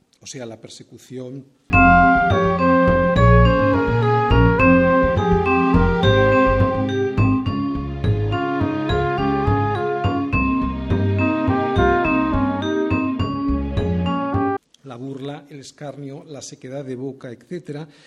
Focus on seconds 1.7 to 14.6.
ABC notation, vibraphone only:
X:1
M:5/8
L:1/8
Q:1/4=105
K:Dblyd
V:1 name="Vibraphone"
C2 G C2 | A D2 A D | C2 G C2 | G C2 G C |
D2 A D2 | A D2 A D | C2 G C2 | G C2 G C |
D2 A D2 |]